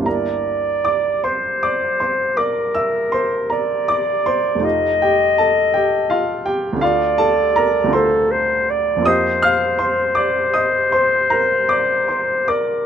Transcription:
0.00 4.56 G1 soft
0.00 4.57 A#3 soft
0.00 4.58 D4 soft
0.00 4.59 E4 soft
0.04 4.60 G4 soft
0.04 0.81 A#4 soft
0.04 1.25 D5 medium
0.04 0.85 A#5 medium
0.85 1.22 D5 soft
0.85 1.24 D6 medium
1.24 2.39 C5 medium
1.24 1.60 C5 soft
1.24 1.62 C6 medium
1.63 1.98 D5 soft
1.63 2.00 D6 medium
2.00 2.36 C5 soft
2.00 2.38 C6 medium
2.37 3.51 A#4 soft
2.37 2.73 D5 medium
2.37 2.75 D6 medium
2.75 3.10 E5 soft
2.75 3.13 E6 medium
3.12 3.48 C5 medium
3.12 3.50 C6 medium
3.50 3.86 A#4 soft
3.50 4.66 D5 medium
3.50 3.88 A#5 medium
3.88 4.24 D5 medium
3.88 4.26 D6 medium
4.26 4.98 C5 soft
4.26 5.02 C6 medium
4.55 6.73 F1 soft
4.55 6.73 A3 soft
4.59 6.75 D#4 soft
4.59 6.09 F4 soft
4.59 5.02 G4 soft
4.65 6.56 D#5 medium
5.02 5.36 G4 medium
5.02 5.39 G5 medium
5.38 5.73 A4 medium
5.38 5.74 A5 medium
5.74 6.08 G4 soft
5.74 6.10 G5 medium
6.10 6.43 F4 soft
6.10 6.45 F5 medium
6.46 6.79 G4 medium
6.46 6.82 G5 medium
6.73 7.82 D2 soft
6.73 7.84 A3 soft
6.73 7.86 D4 soft
6.81 7.16 F4 medium
6.81 7.96 D5 medium
6.81 7.18 F5 medium
7.18 7.54 A4 medium
7.18 7.56 A5 medium
7.56 7.92 A#4 medium
7.56 7.94 A#5 medium
7.84 8.97 D2 soft
7.84 8.98 A3 soft
7.84 8.99 D4 soft
7.90 9.00 F4 soft
7.90 8.68 C6 medium
7.94 8.33 A4 medium
7.94 8.64 C5 medium
8.31 8.72 C5 medium
8.70 9.09 D5 medium
8.96 12.85 F2 soft
8.96 12.85 A#3 soft
8.96 12.85 C4 soft
9.02 12.85 F4 soft
9.02 12.85 G4 soft
9.02 9.42 D#6 medium
9.07 12.51 C5 medium
9.07 9.40 D#5 medium
9.42 9.77 F5 medium
9.42 9.79 F6 medium
9.79 10.14 C5 soft
9.79 10.16 C6 medium
10.15 10.51 D5 medium
10.15 10.53 D6 medium
10.54 10.90 D#5 soft
10.54 10.92 D#6 medium
10.92 11.29 C5 medium
10.92 11.31 C6 medium
11.30 11.68 A#4 medium
11.30 11.70 A#5 medium
11.69 12.06 D5 soft
11.69 12.08 D6 medium
12.08 12.46 C5 soft
12.08 12.49 C6 medium
12.48 12.85 A#4 medium
12.48 12.85 D5 soft
12.48 12.85 D6 medium

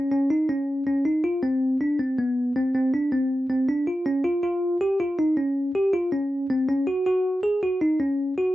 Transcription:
0.12 0.28 C#4 medium
0.30 0.47 D#4 medium
0.49 0.83 C#4 medium
0.87 1.04 C#4 medium
1.05 1.22 D#4 medium
1.24 1.41 F4 medium
1.43 1.76 C4 medium
1.81 1.98 D4 medium
1.99 2.16 C4 medium
2.18 2.52 B3 medium
2.56 2.73 C4 medium
2.75 2.91 C4 medium
2.94 3.10 D4 medium
3.12 3.46 C4 medium
3.50 3.67 C4 medium
3.68 3.85 D4 medium
3.87 4.04 F4 medium
4.06 4.23 C#4 medium
4.24 4.41 F4 medium
4.43 4.77 F4 medium
4.81 4.98 G4 medium
5.00 5.17 F4 medium
5.19 5.35 D#4 medium
5.37 5.71 C#4 medium
5.75 5.92 G4 medium
5.93 6.10 F4 medium
6.12 6.46 C#4 medium
6.50 6.67 C4 medium
6.69 6.85 C#4 medium
6.87 7.04 F#4 medium
7.06 7.40 F#4 medium
7.43 7.60 G#4 medium
7.63 7.79 F#4 medium
7.81 7.98 D#4 medium
8.00 8.33 C#4 medium
8.38 8.54 F#4 medium

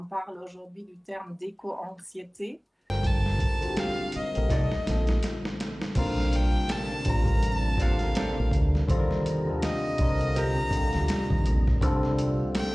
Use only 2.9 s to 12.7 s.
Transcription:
2.90 3.45 G1 loud
2.90 3.54 D3 medium
2.90 3.55 G3 medium
2.90 3.55 C4 medium
2.90 3.56 F4 medium
2.90 3.56 A#4 medium
2.90 3.08 G5 loud
3.03 3.81 A5 medium
3.03 kick loud
3.03 closed hi-hat medium
3.26 snare soft
3.39 kick medium
3.39 closed hi-hat medium
3.60 4.28 D3 medium
3.60 4.29 G3 medium
3.60 4.29 C4 medium
3.60 4.30 F4 medium
3.60 3.68 F#4 medium
3.60 closed hi-hat soft
3.71 4.33 G4 medium
3.77 4.14 F5 loud
3.77 snare loud
3.77 closed hi-hat medium
4.12 5.20 D#5 medium
4.12 closed hi-hat medium
4.16 muted fingered electric bass stroke soft
4.33 4.48 A#1 medium
4.33 4.49 D3 medium
4.33 4.50 G3 medium
4.33 4.50 C4 medium
4.33 4.51 F4 medium
4.33 closed hi-hat soft
4.38 4.51 A#4 medium
4.50 4.68 C2 loud
4.50 4.72 D#4 medium
4.50 4.72 A4 medium
4.50 4.73 D5 medium
4.50 kick medium
4.50 snare medium
4.50 closed hi-hat medium
4.72 muted fingered electric bass stroke soft
4.72 snare medium
4.85 5.89 D3 medium
4.85 5.90 G3 medium
4.85 5.90 C4 medium
4.85 5.91 F4 medium
4.85 snare medium
4.85 closed hi-hat medium
4.89 5.18 A#1 medium
4.89 5.92 A4 medium
5.07 snare medium
5.07 closed hi-hat soft
5.23 snare medium
5.23 closed hi-hat medium
5.45 snare medium
5.60 snare medium
5.60 closed hi-hat medium
5.82 snare medium
5.82 closed hi-hat soft
5.95 6.56 A#1 loud
5.95 6.03 C3 medium
5.95 11.77 C3 medium
5.95 7.00 G3 medium
5.95 8.86 A#3 medium
5.95 7.00 C4 medium
5.95 8.86 D4 medium
5.95 7.01 F4 medium
5.95 6.37 F5 medium
5.95 kick loud
5.95 closed hi-hat medium
5.95 crash medium
5.99 7.02 D3 medium
5.99 7.01 A#4 loud
6.18 snare soft
6.33 6.73 G5 medium
6.33 closed hi-hat medium
6.69 7.11 A5 loud
6.69 snare loud
6.69 closed hi-hat medium
7.05 8.12 A1 medium
7.05 7.74 D3 medium
7.05 7.75 G3 medium
7.05 7.75 C4 medium
7.05 7.76 F4 medium
7.05 kick medium
7.05 closed hi-hat medium
7.09 7.77 A#4 medium
7.09 7.47 A#5 medium
7.26 kick medium
7.26 closed hi-hat soft
7.43 7.84 A5 loud
7.43 closed hi-hat medium
7.78 7.86 C3 medium
7.78 8.82 G3 medium
7.78 8.83 C4 medium
7.78 7.97 C4 medium
7.78 7.97 D4 medium
7.78 8.83 F4 medium
7.78 kick medium
7.78 closed hi-hat medium
7.82 8.85 D3 medium
7.82 7.98 A4 medium
7.82 8.84 A#4 medium
7.82 8.54 F5 medium
7.99 snare soft
7.99 closed hi-hat soft
8.15 8.38 C4 medium
8.15 8.38 D4 medium
8.15 8.39 A4 medium
8.15 snare loud
8.15 closed hi-hat medium
8.40 8.51 A#1 medium
8.51 8.82 D2 medium
8.51 kick medium
8.51 closed hi-hat medium
8.75 snare soft
8.88 9.49 D#2 loud
8.88 9.42 D3 loud
8.88 9.42 G3 medium
8.88 11.79 G3 medium
8.88 9.43 C4 loud
8.88 9.43 F4 loud
8.88 11.78 D#5 medium
8.88 kick loud
8.88 closed hi-hat medium
8.92 8.98 A4 medium
8.99 9.47 A#4 loud
9.11 snare soft
9.26 closed hi-hat medium
9.45 9.95 D3 medium
9.45 9.95 G3 medium
9.45 9.96 C4 medium
9.45 9.97 F4 medium
9.50 9.97 A4 medium
9.62 10.38 D#5 medium
9.62 snare loud
9.62 closed hi-hat medium
9.98 10.59 C2 medium
9.98 10.67 D3 medium
9.98 10.68 G3 medium
9.98 10.68 C4 medium
9.98 10.69 F4 medium
9.98 kick medium
9.98 closed hi-hat medium
10.02 10.69 A#4 medium
10.21 closed hi-hat soft
10.36 10.57 C4 medium
10.36 10.58 G4 loud
10.36 10.58 A#4 loud
10.36 11.46 A#5 loud
10.36 closed hi-hat medium
10.71 11.75 D3 medium
10.71 11.75 G3 medium
10.71 11.76 C4 medium
10.71 11.76 F4 medium
10.71 muted fingered electric bass stroke soft
10.71 kick medium
10.71 closed hi-hat medium
10.76 11.77 G4 medium
10.93 11.07 D2 loud
10.93 snare soft
10.93 closed hi-hat soft
11.08 snare loud
11.08 closed hi-hat medium
11.30 11.43 D#2 medium
11.30 kick medium
11.46 11.82 A#1 medium
11.46 closed hi-hat medium
11.67 kick loud
11.67 snare soft
11.81 12.41 C2 loud
11.81 12.75 D3 loud
11.81 12.75 G3 loud
11.81 12.75 A3 medium
11.81 12.75 C4 medium
11.81 12.75 C4 loud
11.81 12.75 D4 medium
11.81 12.75 F4 loud
11.81 kick loud
11.81 closed hi-hat medium
11.85 12.75 A4 loud
12.03 snare soft
12.19 closed hi-hat medium
12.55 12.75 G5 loud
12.55 snare loud
12.55 closed hi-hat medium

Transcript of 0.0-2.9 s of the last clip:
On parle aujourd'hui du terme d'éco-anxiété.